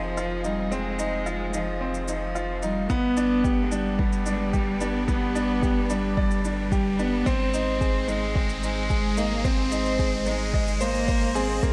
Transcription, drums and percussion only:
0.17 shaker soft
0.44 shaker medium
0.72 shaker soft
0.99 shaker medium
1.26 shaker soft
1.54 shaker medium
1.95 shaker soft
2.08 shaker medium
2.36 shaker soft
2.63 shaker medium
2.90 kick medium
2.90 shaker soft
3.17 shaker medium
3.44 kick medium
3.44 shaker soft
3.72 shaker medium
3.99 kick loud
4.12 shaker soft
4.26 shaker medium
4.53 kick medium
4.53 shaker soft
4.81 shaker medium
5.08 kick medium
5.08 shaker soft
5.36 shaker medium
5.63 kick loud
5.63 shaker soft
5.90 shaker medium
6.17 kick medium
6.31 shaker soft
6.45 shaker medium
6.72 kick loud
6.72 shaker soft
6.99 shaker medium
7.26 kick medium
7.26 shaker soft
7.54 shaker medium
7.81 kick medium
7.81 shaker soft
8.08 shaker medium
8.36 kick loud
8.49 shaker soft
8.63 shaker medium
8.90 kick medium
8.90 shaker soft
9.17 shaker medium
9.44 kick loud
9.44 shaker soft
9.72 shaker medium
9.86 shaker soft
9.99 kick loud
9.99 shaker soft
10.26 shaker medium
10.54 kick loud
10.67 shaker soft
10.81 shaker medium
10.94 shaker soft
11.08 kick loud
11.08 shaker soft
11.35 shaker medium
11.63 kick loud
11.63 shaker soft

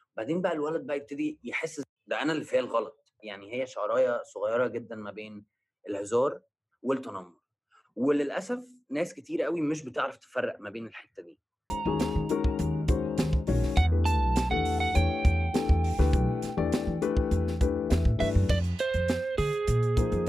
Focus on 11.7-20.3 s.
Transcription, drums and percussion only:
11.70 closed hi-hat medium
12.00 snare loud
12.00 closed hi-hat medium
12.29 closed hi-hat medium
12.44 kick medium
12.59 closed hi-hat medium
12.88 kick medium
12.88 closed hi-hat medium
13.18 snare loud
13.18 closed hi-hat medium
13.33 kick medium
13.47 open hi-hat medium
13.63 snare soft
13.77 kick loud
13.77 closed hi-hat medium
14.06 closed hi-hat medium
14.36 snare loud
14.36 closed hi-hat medium
14.65 open hi-hat medium
14.95 closed hi-hat medium
15.25 kick medium
15.25 closed hi-hat medium
15.54 snare loud
15.54 closed hi-hat medium
15.69 kick medium
15.84 open hi-hat medium
16.00 snare soft
16.13 kick loud
16.13 closed hi-hat medium
16.42 snare soft
16.42 closed hi-hat medium
16.72 snare loud
16.72 closed hi-hat medium
17.02 closed hi-hat medium
17.17 kick medium
17.31 closed hi-hat medium
17.47 snare soft
17.61 kick medium
17.61 closed hi-hat medium
17.90 snare loud
17.90 closed hi-hat medium
18.05 kick medium
18.20 open hi-hat medium
18.49 kick loud
18.49 crash medium
18.64 closed hi-hat soft
18.79 closed hi-hat medium
18.94 closed hi-hat soft
19.08 snare loud
19.08 closed hi-hat medium
19.38 open hi-hat medium
19.53 closed hi-hat soft
19.67 closed hi-hat medium
19.83 closed hi-hat soft
19.97 kick medium
19.97 closed hi-hat medium
20.12 closed hi-hat soft

